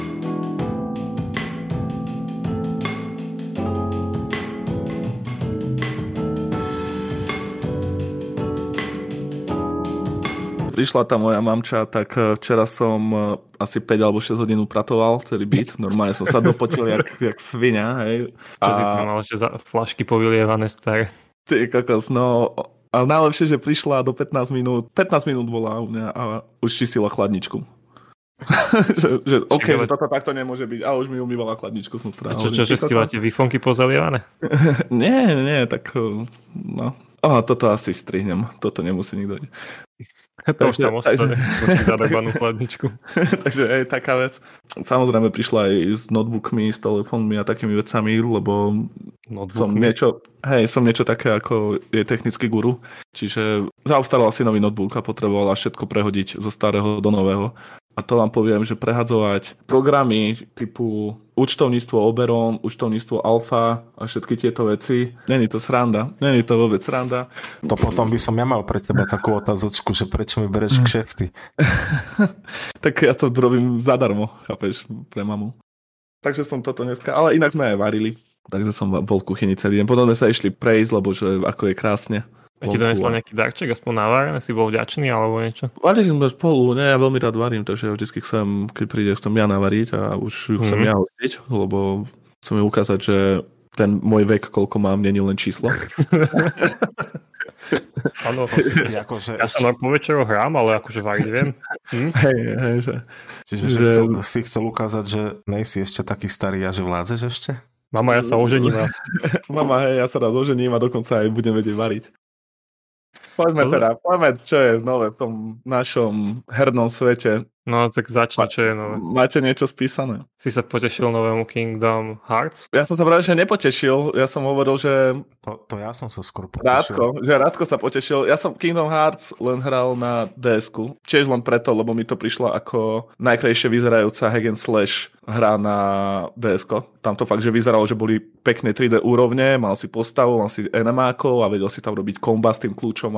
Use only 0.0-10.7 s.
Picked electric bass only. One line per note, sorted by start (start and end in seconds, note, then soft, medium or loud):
0.60 1.30 A1 medium
1.72 2.05 B1 medium
2.46 2.79 A1 medium
3.58 4.27 F#1 medium
4.68 5.05 A1 medium
5.06 5.23 B1 medium
5.26 5.41 B2 medium
5.42 5.60 B1 medium
5.63 5.78 C2 medium
5.80 5.97 B1 medium
6.17 6.50 D#2 medium
6.53 7.23 E1 medium
7.64 7.97 F#1 medium
8.38 8.71 E1 medium
9.50 10.19 E1 medium
10.61 10.70 F#1 medium